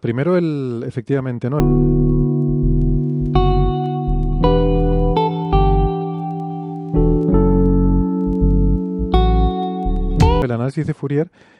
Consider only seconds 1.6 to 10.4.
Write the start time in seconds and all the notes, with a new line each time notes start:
Already playing: D1 D3 B3 E4 F#4
2.47 E1
2.62 E1
3.20 F#1
3.34 F#1 F#4
4.07 D#1
4.41 E1 E3 D4 B4 F#5
4.46 G4
5.17 A4
5.52 G1 G4
6.93 E1 E3 D4 F#4 A4
7.28 F#1 F#3 C#4
7.32 E4 A4
8.25 G1
8.40 G1
8.98 A1
9.12 A1 F#4
9.85 D#1
10.17 E1 E3 D4 F#5, kick, closed hi-hat
10.22 G4 B4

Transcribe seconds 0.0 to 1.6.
Primero, el, efectivamente, ¿no?